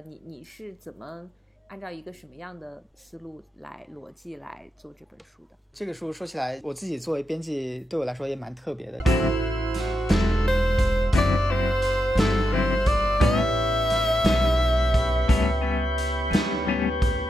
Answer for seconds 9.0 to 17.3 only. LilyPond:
<<
  \new Staff \with { instrumentName = "Tenor saxophone" } { \time 12/8 \key d \major \tempo 4. = 58 e'4 fis'8 a'8 c''4 d''8 c''4 a'8 c''8 d''8 | e''1~ e''4 r4 | }
  \new Staff \with { instrumentName = "Grand piano" } { \time 12/8 \key d \major <e' fis' a' c''>1. | <e' g' b' cis''>1. | }
  \new Staff \with { instrumentName = "Tonewheel organ" } { \time 12/8 \key d \major <fis' c'' e''>1. | <b cis' g'>1. | }
  \new Staff \with { instrumentName = "Clean electric guitar" } { \time 12/8 \key d \major <d fis c' e'>8 r4 <fis c' e'>8 r4 <d fis c' e'>8 <fis c' e'>8 r8 <fis c' e'>8 <d fis c' e'>8 r8 | <a, g b cis'>8 r4 <g b cis'>8 r4 <a, g b cis'>8 <g b cis'>8 r8 <g b cis'>8 <a, g b cis'>8 r8 | }
  \new Staff \with { instrumentName = "Upright bass" } { \clef bass \time 12/8 \key d \major a,,4. e,,4. fis,,4. g,,4. | a,,4. b,,4. cis,4. d,4. | }
  \new DrumStaff \with { instrumentName = "Drums" } \drummode { \time 12/8 <hh bd>4 <hh sn>8 <hh sn>4 <hh bd>8 <hh bd sn>4 hh8 <hh sn>4 <hh bd>8 | <hh bd>4 <hh sn>8 <hh sn>4 <hh bd>8 <hh bd>4 hh8 <hh sn>4 <hh bd>8 | }
>>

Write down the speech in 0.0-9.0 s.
你你是怎么？按照一个什么样的思路来逻辑来做这本书的？这个书说起来，我自己作为编辑，对我来说也蛮特别的。